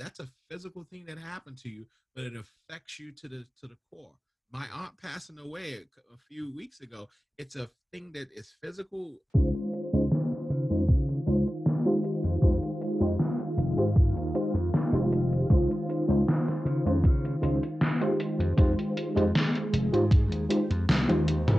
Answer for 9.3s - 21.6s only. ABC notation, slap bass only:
X:1
M:4/4
L:1/16
Q:1/4=78
K:Dblyd
V:1 name="Slap bass" clef=bass
D,, z2 D,, z2 D, F,, D,2 D,, z4 F,, | F,, z2 F,, z2 F,,, A,,2 E,, z F,, z F,,,3 | D,, z2 D,, z2 D, F,, D,2 D,, z4 F,, | F,, z2 F,, z2 F,,, A,,2 E,, z F,, C,, E,,2 F,,, |]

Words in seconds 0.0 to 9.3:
that's a physical thing that happened to you but it affects you to the to the core my aunt passing away a, a few weeks ago it's a thing that is physical